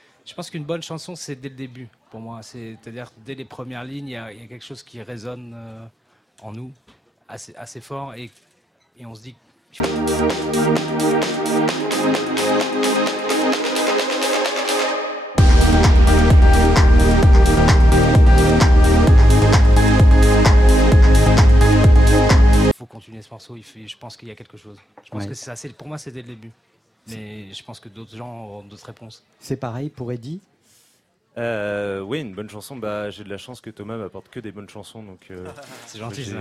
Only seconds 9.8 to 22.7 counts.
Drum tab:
CC |----------------|----------------|----------------|x---------------|
HH |xxoxxxo-xxoxxxox|xxoxxxoxxxoxxxox|xxo-xxoxxxo-----|x-oxxxoxxxoxx-ox|
CP |----------------|----------------|----------------|-x--x-------x---|
SD |o---o---o---o---|o-o-o-o-o-o-o-o-|oooooooooooo----|----------------|
BD |o---o---o---o---|o---o---o---o---|o---o---o-------|o---o---o---o---|

CC |----------------|----------------|----------------|
HH |x-oxxxoxxxoxx-ox|x-oxxxoxxxoxx-ox|x-oxxxoxxxoxx-ox|
CP |-x--x-------x---|-x--x-------x---|-x--x-------x---|
SD |----------------|----------------|----------------|
BD |o---o---o---o---|o---o---o---o---|o---o---o---o---|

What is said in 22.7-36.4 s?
faut continuer ce morceau. Il fait, je pense qu'il y a quelque chose. Je pense Ouais. que c'est- Pour moi, c'est dès le début. Mais je pense que d'autres gens auront d'autres réponses. C'est pareil pour Eddie? Euh, oui, une bonne chanson. Bah, j'ai de la chance que Thomas m'apporte que des bonnes chansons, donc. euh, C'est gentil,